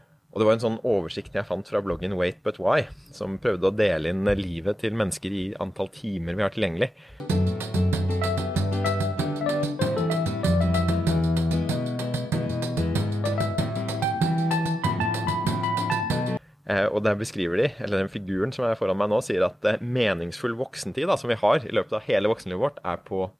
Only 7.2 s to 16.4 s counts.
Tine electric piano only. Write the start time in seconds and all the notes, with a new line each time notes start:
Already playing: B4
8.22 E5
8.84 E5
9.41 E5
9.46 D5
9.79 C5
9.97 A4
10.10 E5
10.43 D5
10.61 E5
10.74 E5
13.24 D5
13.38 E5
14.02 G5
14.51 A5
14.84 B5
15.00 A5
15.27 B5
15.63 B5
15.90 A5